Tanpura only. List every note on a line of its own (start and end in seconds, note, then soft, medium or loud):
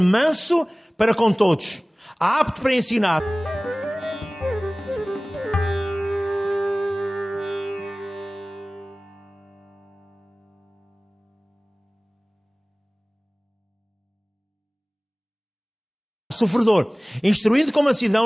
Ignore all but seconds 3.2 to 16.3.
3.20 3.46 G2 medium
3.20 3.93 D3 medium
3.20 4.39 G3 medium
3.46 5.28 G2 medium
3.93 5.55 D3 medium
4.39 4.84 G3 medium
4.84 6.00 G3 medium
5.28 6.89 G2 medium
5.55 7.33 D3 medium
6.00 6.43 G3 medium
6.43 7.78 G3 medium
6.89 14.04 G2 medium
7.34 14.49 D3 medium
7.78 14.32 G3 medium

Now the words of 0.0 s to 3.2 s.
manso para com todos, apto para ensinar,